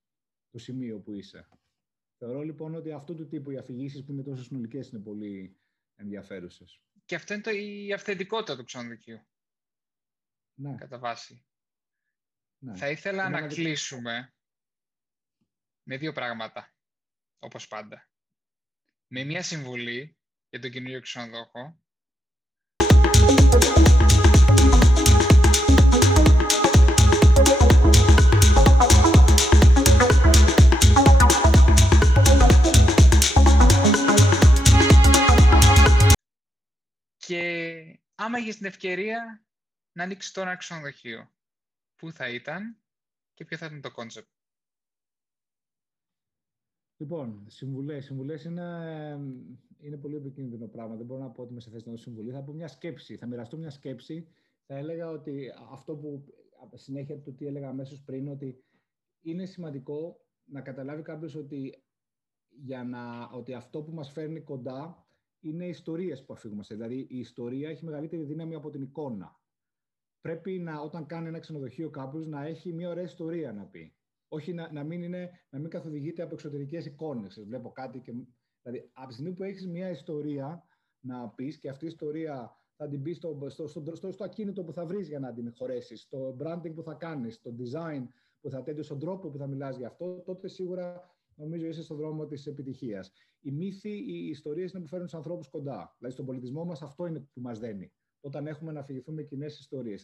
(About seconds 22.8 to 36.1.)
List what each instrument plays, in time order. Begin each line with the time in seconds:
Already playing: synth texture G#4
22.80 percussion blips, shekere
22.89 kick, shekere
23.04 percussion blips
23.14 sub bass C#2, closed hi-hat, mid tom, shekere
23.28 synth arpeggio sound C#4, shekere
23.38 synth arpeggio sound C#4, kick, percussion blips, shekere
23.52 sub bass C#2, synth arpeggio sound B3, closed hi-hat
23.62 closed hi-hat, percussion blips, shekere
23.76 sub bass C#2, synth arpeggio sound E4, shekere
23.86 kick, shekere
24.00 sub bass C#2, percussion blips
24.09 closed hi-hat, mid tom, shekere
24.24 sub bass C#2, percussion blips, shekere
24.34 kick, shekere
24.48 synth arpeggio sound C#4, mid tom
24.58 sub bass C#2, synth arpeggio sound C#4, closed hi-hat, percussion blips, shekere
24.72 sub bass G#1, synth arpeggio sound B3, shekere
24.82 kick, percussion blips, shekere
24.96 synth arpeggio sound E4, shekere
25.06 sub bass C#2, closed hi-hat, mid tom, shekere
25.20 percussion blips, shekere
25.30 kick, shekere
25.44 sub bass C#2, closed hi-hat, percussion blips, shekere
25.54 closed hi-hat, shekere
25.68 sub bass C#2, synth arpeggio sound C#4, shekere
25.78 synth arpeggio sound C#4, kick, percussion blips, shekere
25.92 synth arpeggio sound B3, shekere
26.02 closed hi-hat, mid tom, percussion blips, shekere
26.16 sub bass B1, synth arpeggio sound D#4, closed hi-hat, shekere
26.26 kick, shekere
26.40 percussion blips
26.50 closed hi-hat, shekere
26.64 synth arpeggio sound C#4, percussion blips, shekere
26.73 kick, shekere
26.88 percussion blips
26.98 sub bass C#2, closed hi-hat, mid tom, shekere
27.12 percussion blips, shekere
27.22 kick, shekere
27.36 sub bass C#2, synth arpeggio sound C#4, closed hi-hat
27.46 synth arpeggio sound C#4, closed hi-hat, percussion blips, shekere
27.60 sub bass C#2, synth arpeggio sound B3, shekere
27.70 kick, percussion blips, shekere
27.84 sub bass C#2, synth arpeggio sound E4
27.94 closed hi-hat, mid tom, shekere
28.08 sub bass C#2, percussion blips, shekere
28.18 kick, cross-stick, shekere
28.32 mid tom, percussion blips
28.42 sub bass C#2, closed hi-hat, shekere
28.56 sub bass G#1, synth arpeggio sound C#4, shekere
28.66 synth arpeggio sound C#4, kick, percussion blips, shekere
28.80 synth arpeggio sound B3, shekere
28.90 sub bass C#2, closed hi-hat, mid tom, percussion blips, shekere
29.04 synth arpeggio sound E4, shekere
29.14 kick, shekere
29.28 sub bass C#2, closed hi-hat, percussion blips, shekere
29.38 closed hi-hat, shekere
29.52 sub bass C#2, percussion blips, shekere
29.62 kick, shekere
29.76 synth arpeggio sound C#4, shekere
29.86 sub bass C#2, synth arpeggio sound C#4, closed hi-hat, mid tom, percussion blips, shekere
30.00 synth arpeggio sound B3, shekere
30.10 kick, cross-stick, percussion blips, shekere
30.24 sub bass C#2, synth arpeggio sound E4
30.34 sub bass C#2, closed hi-hat, shekere
30.48 percussion blips, shekere
30.58 kick, shekere
30.72 percussion blips
30.81 sub bass C#2, closed hi-hat, mid tom, shekere
30.96 synth arpeggio sound C#4, shekere
31.06 synth arpeggio sound C#4, kick, percussion blips, shekere
31.20 sub bass C#2, synth arpeggio sound B3, closed hi-hat
31.30 closed hi-hat, percussion blips, shekere
31.44 sub bass C#2, synth arpeggio sound E4, shekere
31.54 kick, shekere
31.68 sub bass C#2, percussion blips
31.77 closed hi-hat, mid tom, shekere
31.92 sub bass C#2, percussion blips, shekere
32.02 kick, cross-stick, shekere
32.16 synth arpeggio sound C#4, mid tom
32.26 sub bass C#2, synth arpeggio sound C#4, closed hi-hat, percussion blips, shekere
32.40 sub bass G#1, synth arpeggio sound B3, shekere
32.50 kick, percussion blips, shekere
32.64 synth arpeggio sound E4, shekere
32.74 sub bass C#2, closed hi-hat, mid tom, shekere
32.88 percussion blips, shekere
32.98 kick, shekere
33.12 sub bass C#2, closed hi-hat, percussion blips, shekere
33.22 closed hi-hat, shekere
33.36 sub bass C#2, synth arpeggio sound C#4, shekere
33.46 synth arpeggio sound C#4, swell, percussion blips, shekere
33.60 sub bass G#1, synth arpeggio sound B3, shekere
33.70 closed hi-hat, mid tom, percussion blips, shekere
33.84 synth arpeggio sound G#3, shekere
33.94 cross-stick, shekere
34.08 synth arpeggio sound G#3, percussion blips, shekere
34.17 closed hi-hat, mid tom, shekere
34.32 percussion blips, shekere
34.42 string section C#4, kick, percussion blips, shekere
34.56 closed hi-hat
34.66 sub bass C#2, closed hi-hat, mid tom, shekere
34.72 string section G#4
34.80 percussion blips, shekere
34.90 kick, shekere
35.04 sub bass C#2, synth arpeggio sound C#4, closed hi-hat
35.13 synth arpeggio sound C#4, string section G#5, closed hi-hat, percussion blips, shekere
35.28 sub bass C#2, synth arpeggio sound B3, shekere
35.38 kick, shekere
35.52 sub bass C#2, synth arpeggio sound E4, percussion blips
35.62 closed hi-hat, mid tom, shekere
35.76 sub bass C#2, closed hi-hat, shekere
35.86 kick, cross-stick, percussion blips, shekere
36.00 closed hi-hat, mid tom
36.10 sub bass C#2, closed hi-hat, shekere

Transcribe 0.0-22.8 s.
το σημείο που είσαι. Θεωρώ λοιπόν ότι αυτού του τύπου οι αφηγήσεις που είναι τόσο συνολικές είναι πολύ ενδιαφέρουσες. Και αυτό είναι το, η αυθεντικότητα του ξενοδοχείου. Ναι. Κατά βάση. Ναι. Θα ήθελα να, να κλείσουμε με δύο πράγματα όπως πάντα. Με μία συμβουλή για τον καινούριο ξενοδόχο